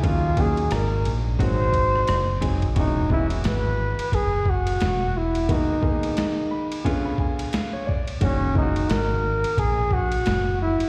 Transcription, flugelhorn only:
X:1
M:4/4
L:1/8
Q:"Swing 16ths" 1/4=88
K:E
V:1 name="Flugelhorn"
^E G ^A z ^B3 z | D E B2 G F2 E | D4 z4 | C D ^A2 G F2 E |]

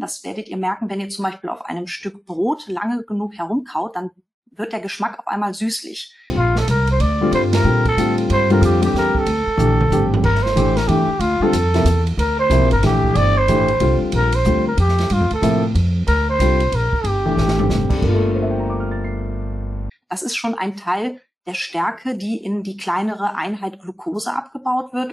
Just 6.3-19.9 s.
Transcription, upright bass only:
X:1
M:3/4
L:1/8
Q:"Swing" 1/4=185
K:Gdor
V:1 name="Upright bass" clef=bass
B,,,2 C,,2 D,,2 | G,,2 B,,2 A,,2 | G,,2 F,,2 E,, z | D,, z B,,,2 A,,,2 |
G,,,2 A,,,2 E,, z | D,, z F,,2 E,,2 | D,,2 (3C,, B,,, G,,, B,,,2 | G,,,2 A,,,2 C,, z |
B,,,2 D,,2 F,,2 | (3G,, F,, D,, A,,2 F,,2 | D,,2 C,,2 B,,, z | G,,,2 A,,,2 F,,, z |
G,,,6- | G,,,6 |]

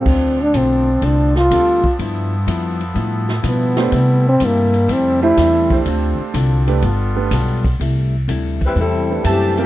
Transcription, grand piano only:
X:1
M:4/4
L:1/8
Q:"Swing" 1/4=124
K:C
V:1 name="Grand piano"
z6 [G,CFA] z | z6 z [A,DGc] | z4 z [A,DGc]2 [A,DGc]- | [A,DGc]2 z [A,DGB] z [A,DGB] z2 |
z4 z [A,DGB]2 [G,CF_B] |]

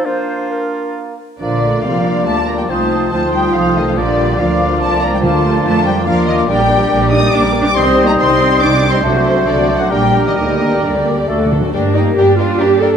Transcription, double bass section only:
X:1
M:3/4
L:1/8
Q:1/4=140
K:Bb
V:1 name="Double bass section" clef=bass
z6 | B,,,2 C,,2 D,,2 | C,,2 D,,2 C,,2 | B,,,2 D,,2 C,,2 |
D,,2 F,,2 E,,2 | [K:Gm] B,,,2 B,,,2 B,,,2 | C,,2 C,,2 C,,2 | C,,2 C,,2 B,,,2 |
D,,2 D,,2 D,,2 | G,,2 G,,2 G,,2 |]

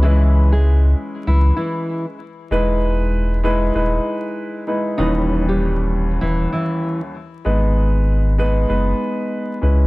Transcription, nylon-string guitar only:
X:1
M:4/4
L:1/16
Q:"Swing 16ths" 1/4=97
K:G#m
V:1 name="Nylon-string guitar"
[E,E]3 [G,G]4- [G,G] [E,E]2 [E,E]3 z3 | z16 | [Dd]3 [=G,=G]4- [G,G] [E,E]2 [E,E]3 z3 | z16 |]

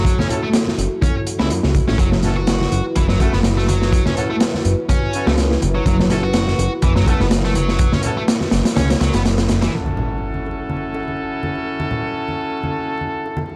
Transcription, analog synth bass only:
X:1
M:4/4
L:1/16
Q:"Swing 16ths" 1/4=124
K:F#m
V:1 name="Analog synth bass" clef=bass
F,,, z4 z F,,, z4 C,, F,, C,,2 A,,, | F,,,6 F,,, z F,,,3 F,,,4- F,,,- | F,,, z4 z F,,, z4 C,,3 F,,,2 | F,,,6 F,,, z F,,,3 F,,,4- F,,,- |
F,,, z4 z F,,, z C,,2 C,, F,,,4- F,,, | z16 | z16 |]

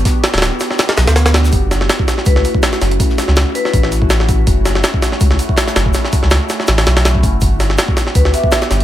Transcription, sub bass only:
X:1
M:4/4
L:1/16
Q:"Swing 16ths" 1/4=163
K:F#phr
V:1 name="Sub bass" clef=bass
z3 D,,,2 z4 z B,,, D,,4- D,, | F,,,4 z4 C,,2 z4 F,,,2 | z3 C,,2 z3 A,,,8 | F,,,4 z4 C,,2 z4 F,,,2 |
z3 C,,2 z3 A,,,2 B,,,4 F,,,2 | G,,,4 z4 D,,2 z4 G,,,2 |]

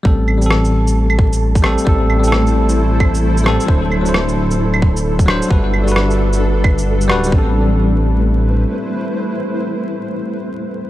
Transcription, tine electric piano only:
X:1
M:4/4
L:1/16
Q:"Swing 16ths" 1/4=132
K:Ador
V:1 name="Tine electric piano"
[G,CA]3 [G,CA]8- [G,CA]3 [G,CA]2 | [G,CA]3 [G,CA]8- [G,CA]3 [G,CA]2 | [F,Dc]3 [F,Dc]8- [F,Dc]3 [F,Dc]2 | [G,FB]3 [G,FB]8- [G,FB]3 [G,FB]2 |
[G,CA]16- | [G,CA]16 |]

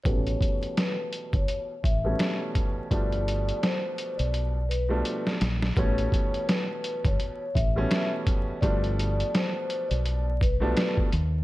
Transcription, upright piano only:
X:1
M:4/4
L:1/16
Q:"Swing 16ths" 1/4=84
K:Am
V:1 name="Upright piano" clef=bass
[B,,E,G,A,^C]8- [B,,E,G,A,C] z2 [B,,E,G,A,C]4- [B,,E,G,A,C] | [B,,F,G,A,D]8- [B,,F,G,A,D] z2 [B,,F,G,A,D]3 z2 | [B,,E,G,A,^C]8- [B,,E,G,A,C] z2 [B,,E,G,A,C]4- [B,,E,G,A,C] | [B,,F,G,A,D]8- [B,,F,G,A,D] z2 [B,,F,G,A,D]3 z2 |]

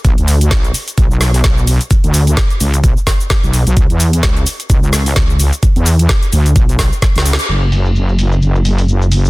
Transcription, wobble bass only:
X:1
M:4/4
L:1/16
Q:"Swing 16ths" 1/4=129
K:C#phr
V:1 name="Wobble bass" clef=bass
B,,, D,,3 B,,,2 z2 B,,,4 B,,,3 z | z D,,3 z2 C,,2 B,,, z4 B,,,2 B,,, | C,, E,,3 C,,2 z2 C,,4 C,,3 z | z E,,3 z2 D,,2 B,,,3 z2 C,,2 z |
F,,,16 |]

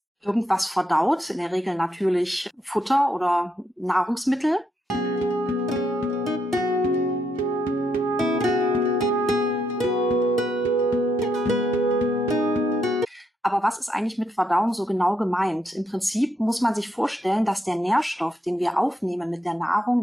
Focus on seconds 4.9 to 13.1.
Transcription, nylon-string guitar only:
X:1
M:3/4
L:1/16
Q:1/4=110
K:G#m
V:1 name="Nylon-string guitar"
G4 z3/2 D/2 C4 D2 | F8 z4 | E3/2 G/2 F4 G2 G4 | B4 B6 G B |
B4 z2 D4 F3/2 A/2 |]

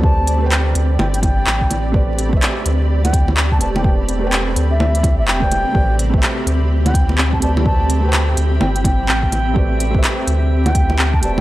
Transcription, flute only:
X:1
M:4/4
L:1/16
Q:"Swing 16ths" 1/4=126
K:Am
V:1 name="Flute"
a3 z4 z g g g6 | z8 z g2 z2 a a g | g z6 e4 e g4- | g2 z6 z g2 z2 a a z |
a3 z4 z g g g6 | z8 z g2 z2 a a g |]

